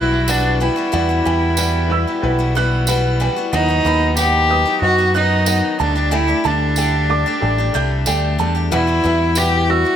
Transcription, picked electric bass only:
0.00 0.68 B1 medium
0.93 1.19 E2 loud
1.26 2.04 E2 medium
2.23 3.27 B1 medium
3.53 3.79 D#2 loud
3.85 4.63 D#2 loud
4.82 5.60 F#2 loud
5.80 6.32 D2 loud
6.45 7.23 D2 loud
7.42 7.68 A1 medium
7.75 8.04 C2 medium
8.07 8.36 D2 medium
8.39 8.69 E2 medium
8.72 8.98 E2 loud
9.04 9.83 E2 loud

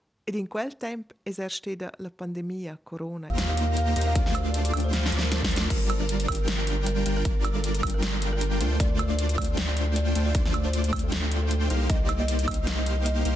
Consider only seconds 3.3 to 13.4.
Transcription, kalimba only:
3.49 3.65 F5 medium
3.77 3.94 F5 medium
4.07 4.29 F5 loud
4.46 4.67 D5 medium
4.84 5.06 C5 loud
5.23 5.33 A#4 medium
5.70 5.87 A#4 loud
6.00 6.17 A#4 loud
6.28 6.45 A#4 loud
6.59 6.75 A#4 medium
6.86 7.03 A#4 medium
7.17 7.38 A#4 medium
7.55 7.77 A4 medium
7.94 8.16 A#4 medium
8.33 8.43 A#4 medium
8.80 8.97 D5 loud
9.10 9.26 D5 medium
9.38 9.55 D5 loud
9.68 9.84 D5 medium
9.96 10.13 D5 loud
10.26 10.48 D5 medium
10.65 10.86 C5 medium
11.04 11.25 A4 medium
11.42 11.52 A4 medium
11.90 12.06 D#5 loud
12.20 12.36 D#5 medium
12.48 12.64 D#5 loud
12.78 12.94 D#5 medium
13.06 13.23 D#5 loud

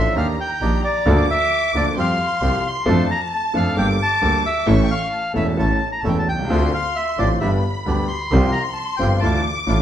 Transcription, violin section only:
0.00 0.11 C6 medium
0.15 1.06 A#5 medium
1.06 1.97 D6 loud
1.97 2.83 C6 medium
2.87 3.77 A5 medium
3.75 4.62 D6 medium
4.65 5.11 C#6 medium
5.11 6.22 A5 medium
6.48 7.36 C6 medium
7.42 8.33 B5 medium
8.32 9.23 C6 medium
9.23 9.81 D6 medium

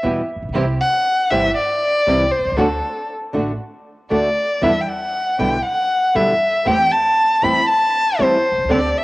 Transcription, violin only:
0.81 1.32 F#5 loud
1.31 1.56 E5 medium
1.56 2.33 D5 medium
2.31 2.58 C5 medium
2.57 3.08 A4 medium
4.11 4.64 D5 medium
4.63 4.82 E5 medium
4.81 4.90 G5 medium
4.89 5.41 F#5 medium
5.39 5.65 G5 medium
5.65 6.18 F#5 loud
6.16 6.69 E5 medium
6.67 6.93 G5 loud
6.92 7.45 A5 medium
7.44 7.68 B5 loud
7.69 8.22 A5 loud
8.21 8.73 C5 loud
8.71 8.99 D5 medium
8.97 9.04 E5 medium

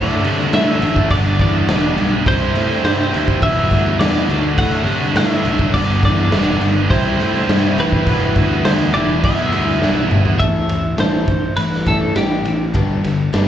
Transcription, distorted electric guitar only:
0.00 0.10 F#3 medium
0.09 0.39 F#3 medium
0.09 0.38 A3 medium
0.09 0.37 D4 medium
0.38 0.52 F#3 medium
0.38 0.52 A3 medium
0.38 0.53 D4 medium
0.52 0.80 D3 loud
0.52 0.68 F#3 loud
0.52 0.67 A3 loud
0.52 0.66 D4 loud
0.67 0.81 F#3 medium
0.67 0.82 A3 medium
0.67 0.82 D4 medium
0.81 1.08 D3 medium
0.81 0.97 F#3 medium
0.81 0.96 A3 medium
0.81 0.95 D4 medium
0.96 1.10 F#3 medium
0.96 1.09 A3 medium
0.96 1.09 D4 medium
1.10 1.66 G2 medium
1.10 1.38 D3 medium
1.10 1.39 G3 medium
1.10 1.39 B3 loud
1.10 1.40 D4 medium
1.39 1.67 D3 medium
1.39 1.68 G3 medium
1.39 1.68 B3 medium
1.39 1.69 D4 medium
1.68 2.11 G2 medium
1.68 1.96 D3 medium
1.68 1.83 G3 medium
1.68 1.82 B3 medium
1.68 1.81 D4 loud
1.82 1.97 G3 medium
1.82 1.97 B3 medium
1.82 1.97 D4 medium
1.97 muted distorted electric guitar stroke soft
2.11 2.25 G3 medium
2.11 2.24 B3 medium
2.11 2.24 D4 medium
2.26 2.69 C3 loud
2.26 2.42 G3 loud
2.26 2.41 C4 loud
2.26 2.40 E4 loud
2.41 2.71 G3 medium
2.41 2.70 C4 medium
2.41 2.68 E4 medium
2.70 2.84 G3 medium
2.70 2.85 C4 medium
2.70 2.85 E4 medium
2.84 3.12 C3 medium
2.84 2.99 G3 loud
2.84 2.98 C4 loud
2.84 2.97 E4 loud
2.98 3.13 G3 medium
2.98 3.13 C4 medium
2.98 3.14 E4 medium
3.13 3.40 C3 medium
3.13 3.29 G3 medium
3.13 3.28 C4 medium
3.13 3.27 E4 medium
3.28 3.42 G3 medium
3.28 3.41 C4 medium
3.28 3.40 E4 medium
3.42 3.70 E3 medium
3.42 3.71 G3 medium
3.42 3.71 B3 loud
3.42 3.72 E4 medium
3.71 3.99 E3 medium
3.71 3.99 G3 medium
3.71 4.00 B3 medium
3.71 4.01 E4 medium
4.00 4.27 E3 loud
4.00 4.15 G3 medium
4.00 4.14 B3 loud
4.00 4.13 E4 medium
4.14 4.28 G3 medium
4.14 4.28 B3 medium
4.14 4.27 E4 medium
4.29 4.72 D3 loud
4.29 4.46 F#3 loud
4.29 4.44 A3 loud
4.29 4.43 D4 loud
4.44 4.74 F#3 medium
4.44 4.73 A3 medium
4.44 4.72 D4 medium
4.73 5.03 F#3 medium
4.73 5.02 A3 medium
4.73 5.01 D4 medium
5.02 5.16 F#3 medium
5.02 5.17 A3 medium
5.02 5.18 D4 medium
5.16 5.45 D3 medium
5.16 5.31 F#3 loud
5.16 5.31 A3 loud
5.16 5.29 D4 loud
5.31 5.45 F#3 medium
5.31 5.46 A3 medium
5.31 5.47 D4 medium
5.46 5.73 D3 medium
5.46 5.61 F#3 medium
5.46 5.60 A3 medium
5.46 5.59 D4 medium
5.60 5.74 F#3 medium
5.60 5.73 A3 medium
5.60 5.73 D4 medium
5.74 6.32 G2 medium
5.74 6.02 D3 medium
5.74 6.04 G3 loud
5.74 6.04 B3 medium
5.74 6.05 D4 loud
6.03 6.32 D3 medium
6.03 6.34 G3 medium
6.03 6.34 B3 medium
6.03 6.34 D4 medium
6.33 6.76 G2 medium
6.33 6.61 D3 medium
6.33 6.49 G3 loud
6.33 6.47 B3 loud
6.33 6.46 D4 loud
6.47 6.62 G3 medium
6.47 6.62 B3 medium
6.47 6.62 D4 medium
6.62 muted distorted electric guitar stroke medium
6.76 6.90 G3 medium
6.76 6.89 B3 medium
6.76 6.88 D4 medium
6.90 7.34 C3 loud
6.90 7.07 G3 medium
6.90 7.05 C4 loud
6.90 7.04 E4 loud
7.05 7.36 G3 medium
7.05 7.35 C4 medium
7.05 7.34 E4 medium
7.35 7.48 G3 medium
7.35 7.49 C4 medium
7.35 7.50 E4 medium
7.49 7.77 C3 loud
7.49 7.64 G3 medium
7.49 7.63 C4 loud
7.49 7.63 E4 loud
7.63 7.78 G3 medium
7.63 7.78 C4 medium
7.63 7.80 E4 medium
7.78 8.05 C3 medium
7.78 7.94 G3 medium
7.78 7.93 C4 medium
7.78 7.92 E4 medium
7.92 8.06 G3 medium
7.92 8.06 C4 medium
7.92 8.09 E4 medium
8.07 8.35 E3 medium
8.07 8.36 G3 medium
8.07 8.36 B3 loud
8.07 8.37 E4 loud
8.36 8.64 E3 medium
8.36 8.65 G3 medium
8.36 8.65 B3 medium
8.36 8.66 E4 medium
8.65 8.93 E3 medium
8.65 8.80 G3 medium
8.65 8.79 B3 medium
8.65 8.78 E4 loud
8.79 8.94 G3 medium
8.79 8.93 B3 medium
8.79 8.93 E4 medium
8.94 9.38 E3 loud
8.94 9.09 G3 medium
8.94 9.09 B3 loud
8.94 9.07 E4 loud
9.09 9.39 G3 medium
9.09 9.37 B3 medium
9.09 9.36 E4 medium
9.37 9.68 G3 medium
9.37 9.67 B3 medium
9.37 9.66 E4 medium
9.68 9.81 G3 medium
9.68 9.82 B3 medium
9.68 9.82 E4 medium
9.81 10.09 E3 medium
9.81 9.97 G3 loud
9.81 9.96 B3 medium
9.81 9.94 E4 loud
9.95 10.10 G3 medium
9.95 10.11 B3 medium
9.95 10.11 E4 medium
10.10 10.38 E3 medium
10.10 10.26 G3 medium
10.10 10.25 B3 medium
10.10 10.23 E4 medium
10.24 10.40 G3 medium
10.24 10.39 B3 medium
10.24 10.38 E4 medium

